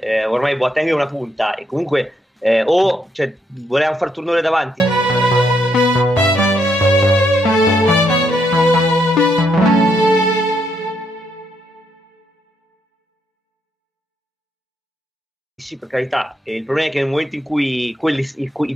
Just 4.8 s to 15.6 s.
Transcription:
Already playing: B2 F#3
4.88 B4
5.10 B2
5.31 B2
5.74 B3 B4
5.95 B2
6.17 G2 E5
6.38 G3 D5
6.59 C#5
6.81 G2
7.03 G2
7.45 A3 A4
7.67 G2
7.88 E3 D5
8.10 B3 C#5
8.31 B4
8.53 E3
8.74 E3
9.17 D4 B4
9.38 E3
9.54 E3 F#3
9.60 A3 A4
9.66 C#4

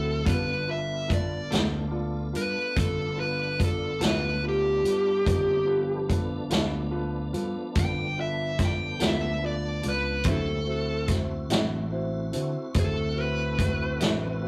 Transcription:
Already playing: D2 F#3 A3 C4 E4 F#4 A4 B4
0.25 G3 A3 B3 D4 F4 A4 B4, kick, closed hi-hat
0.29 B4
0.67 F4 A4 B4 E5
1.08 F4 A4 B4, kick, closed hi-hat
1.14 D5
1.51 D2 G3 B3 F4 A4 D5, snare, closed hi-hat
1.91 F4 A4 D5
2.33 G2 F4 A4 B4, closed hi-hat
2.75 G1 F4 A4 B4, kick, closed hi-hat
3.17 F4 A4 B4
3.59 F4 A4 D5, kick, closed hi-hat
3.64 A4
4.00 D2 G3 B3 F4 A4 B4, snare, closed hi-hat
4.05 B4
4.42 F4 A4 D5
4.48 G4
4.83 G2 F4 A4 B4, closed hi-hat
5.24 G1 F3 A#3 C4 D#4 F4 A4 D5, kick, closed hi-hat
5.66 F3 A3 B3 D4 F4 A4 B4
6.08 F4 A4 B4, kick, closed hi-hat
6.49 D2 G3 B3 F4 A4 B4, snare, closed hi-hat
6.91 F4 A4 B4
7.33 G2 F4 A4 B4, closed hi-hat
7.75 G1 F4 A4 B4, kick, closed hi-hat
7.79 G5
8.18 F4 A4 B4 E5
8.59 F4 A4 D5, kick, snare, closed hi-hat
8.65 G5
9.00 D2 G3 B3 F4 A4 B4, snare, closed hi-hat
9.05 E5
9.43 F4 A4 B4 D5
9.83 C#2 F4 A4 B4, closed hi-hat
9.89 B4
10.24 D2 D3 F#3 G3 A#3 C4 C#4 E4 F#4 C5, kick, closed hi-hat
10.31 A4
10.66 A3 C4 E4 F#4 C5
11.08 E4 F#4 C5, kick, snare, closed hi-hat
11.50 A1 D3 F#3 C4 E4 F#4 B4, snare, closed hi-hat
11.92 E4 F#4 C5
12.32 D3 E4 F#4 C5, closed hi-hat
12.74 D2 E4 F#4 C5, kick, closed hi-hat
12.80 A4
13.15 C4 E4 F#4
13.21 B4
13.59 C4 E4 F#4, kick, closed hi-hat
14.00 A1 D3 F#3 C4 E4 F#4, snare, closed hi-hat
14.41 C4 E4 F#4

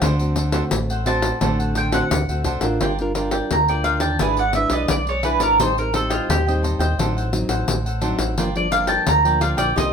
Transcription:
Already playing: A3 C4 F#4
0.02 D2 D3 D4 A4 C5 F#5, pandeiro
0.19 A3 C4 F#4, pandeiro
0.36 D4 A4 C5 F#5, pandeiro
0.52 A3 C4 D4 F#4 A4 C5 F#5, pandeiro
0.71 A1 A2, pandeiro
0.90 A4 C5 F#5, pandeiro
1.05 A3 C4 D4 F#4 A4 C5 F#5 A5, pandeiro
1.22 pandeiro
1.41 A1 D3 A3 C4 D4 F#4 A4 C5 F#5, pandeiro
1.59 A4 C5 F#5, pandeiro
1.75 D4 A4 C5 F#5 G5, pandeiro
1.92 A3 C4 D4 F#4 A4 C5 F#5, pandeiro
2.11 D2 A2, pandeiro
2.29 D2 A3 C4 F#4 A4 C5 F#5, pandeiro
2.44 C2 D4 A4 C5 F#5, pandeiro
2.61 A1 D4 F4 A4 A#4 C5 F#5, pandeiro
2.80 G1 G3 F4 A#4 D5 G5, pandeiro
2.99 D4 F4 A#4, muted cavaquinho stroke, pandeiro
3.14 D4 F4 A#4 D5 G5, pandeiro
3.31 A#4 D5 G5, pandeiro
3.51 D2 D3 A#5, pandeiro
3.68 D4 F4 A#4 D5 G5, pandeiro
3.84 F4 A#4 D5 F5 G5, pandeiro
4.00 D#2 A#4 D5 G5 A5, pandeiro
4.19 G#1 G#3 D4 E4 G#4 B4 D5 G#5, pandeiro
4.37 G#4 B4 D5 F#5, pandeiro
4.53 D4 E4 B4 E5, muted cavaquinho stroke, pandeiro
4.70 B1 G#4 B4 D5 D#5, pandeiro
4.88 B1 G#3 D5, pandeiro
5.07 G#4 B4 C#5 D5, pandeiro
5.23 D4 E4 G#4 B4 D5, pandeiro
5.40 G#1 G#4 A#4 B4 D5, pandeiro
5.59 A1 A2 G3 C4 D#4 A4 C5 D#5 G5, pandeiro
5.77 G3 C4 D#4 A#4, muted cavaquinho stroke, pandeiro
5.93 G3 C4 D#4 A4 C5 D#5 G5, pandeiro
6.10 F4 C5 D#5 G5, pandeiro
6.29 D#2 A2 G4, pandeiro
6.46 G3 C4 D#4 C5 D#5 G5, pandeiro
6.63 A4 C5 D#5 G5, pandeiro
6.79 D#2 C5 D#5 G5, pandeiro
6.98 A1 A2 F#3 C4 D4 D#4 A4 C5 F#5, pandeiro
7.17 A4 C5 F#5, pandeiro
7.33 F#3 C4 D#4, muted cavaquinho stroke, pandeiro
7.49 A1 A4 C5 F#5, pandeiro
7.68 A1 A2, pandeiro
7.86 A4 C5 F#5, pandeiro
8.01 F#3 C4 D4 D#4 A4 C5 F#5, pandeiro
8.18 A1 A4 C5 F#5, pandeiro
8.37 G1 G2 F3 A#3 D4 F4 A#4 D5 G5, pandeiro
8.55 F3 A#3 D4 D5, muted cavaquinho stroke, pandeiro
8.71 F3 A#3 D4 F4 A#4 D5 F5 G5, pandeiro
8.87 A#4 D5 G5 A5, pandeiro
9.06 D2 D3 A#5, pandeiro
9.24 F3 A#3 D4 A#4 D5 G5, pandeiro
9.41 F4 A#4 D5 F5 G5, pandeiro
9.57 A#1 A#4 D5 G5, pandeiro
9.76 C2 C3 A#3 D#4 G4 A#4 C5 D#5, pandeiro

